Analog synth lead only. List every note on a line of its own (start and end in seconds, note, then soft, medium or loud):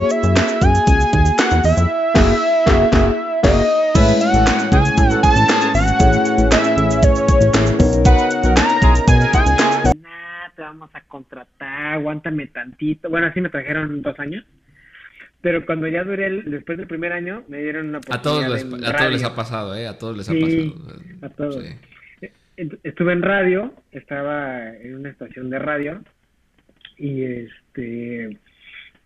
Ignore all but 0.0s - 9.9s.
0.00 0.12 C#5 loud
0.11 0.64 E5 loud
0.62 1.39 G#5 loud
1.39 1.63 F#5 loud
1.65 3.40 E5 loud
3.44 3.97 D#5 loud
3.95 4.20 E5 loud
4.21 4.69 F#5 loud
4.72 5.20 G#5 loud
5.23 5.71 A5 loud
5.75 6.48 F#5 loud
6.52 7.05 E5 loud
7.04 7.80 C#5 medium
8.06 8.53 F#5 loud
8.57 9.04 A#5 loud
9.08 9.32 G#5 loud
9.34 9.87 G#5 loud
9.85 9.92 F#5 loud